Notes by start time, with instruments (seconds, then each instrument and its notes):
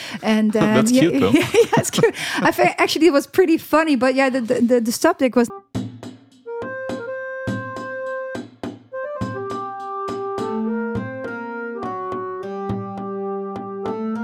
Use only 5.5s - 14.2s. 5.75 riq, frame drum
6.03 riq, frame drum
6.32 riq
6.47 accordion A#4
6.62 accordion C5, frame drum
6.89 riq, frame drum
6.99 accordion A#4
7.08 accordion C5
7.47 riq, frame drum
7.76 riq, frame drum
8.06 riq
8.35 riq, frame drum
8.63 riq, frame drum
8.93 accordion C5
9.04 accordion D5
9.15 accordion C5
9.21 riq, frame drum
9.35 accordion G4
9.50 riq, frame drum
9.80 riq
10.08 riq, frame drum
10.38 oud A3, accordion A4, riq, frame drum
10.67 accordion A#4
10.95 oud C4, accordion C5, frame drum
11.24 oud A#3, accordion A#4, frame drum
11.75 accordion G4
11.81 accordion F#4, frame drum
11.85 oud F#3
12.12 frame drum
12.41 oud G3, accordion G4
12.69 frame drum
12.98 frame drum
13.56 frame drum
13.84 oud A3, accordion A4, frame drum
14.15 oud A#3, accordion A#4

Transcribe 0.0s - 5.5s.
and um, That's yeah, cute, though. yeah, it's cute. I think actually it was pretty funny, but yeah, the the, the, the subject was